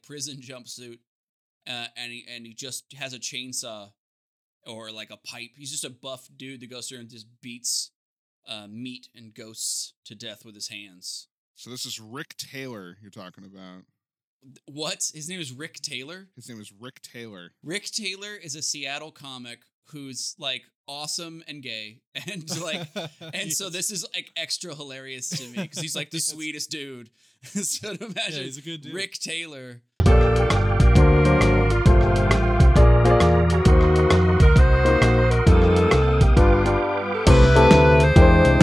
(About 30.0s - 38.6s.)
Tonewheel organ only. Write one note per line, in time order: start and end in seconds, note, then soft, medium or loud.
30.06 30.95 G4 medium
30.06 30.95 D5 medium
30.06 30.95 F5 medium
30.06 30.95 G5 medium
30.96 31.85 A#4 medium
30.96 31.85 D5 medium
30.96 31.85 F5 medium
30.96 31.85 C6 medium
31.86 32.75 G4 medium
31.86 32.76 C5 medium
31.86 33.65 F5 medium
31.86 32.76 G5 medium
32.76 33.65 G#4 medium
32.76 33.65 D5 medium
32.76 33.66 A#5 medium
33.65 35.45 A#4 medium
33.65 35.45 D#5 medium
33.65 35.44 F#5 medium
33.65 35.45 C6 medium
35.47 36.36 A#3 medium
35.47 37.25 F5 medium
35.47 36.35 G5 medium
35.47 36.36 D#6 medium
36.37 37.26 B4 medium
36.37 37.26 G5 medium
36.37 37.26 D6 medium